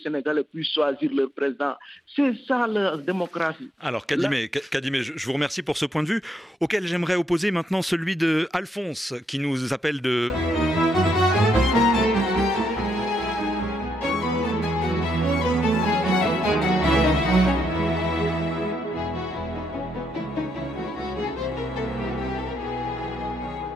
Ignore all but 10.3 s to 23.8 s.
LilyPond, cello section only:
\new Staff \with { instrumentName = "Cello section" } { \clef bass \time 3/4 \key e \major \tempo 4 = 148 e8 dis8 e8 fis16 e16 fis8 gis16 a16 | c'8 bes8 a8 g16 fis16 g8 a16 bes16 | gis2~ gis8 r8 | cis'8 b8 a8 gis8 fis8 e8 |
cis'8 b8 a8 gis8 fis8 e8 | gis8 fis8 e8 dis16 e16 fis8 cis16 dis16 | e2~ e8 r8 | e,4 e,4 e,4 |
cis4 cis4 cis4 | c2. | b,2~ b,8 r8 | }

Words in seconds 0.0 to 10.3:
Sénégalais puissent choisir leur président. C'est ça leur démocratie. Alors, Kadimé, je vous remercie pour ce point de vue, auquel j'aimerais opposer maintenant celui de Alphonse, qui nous appelle de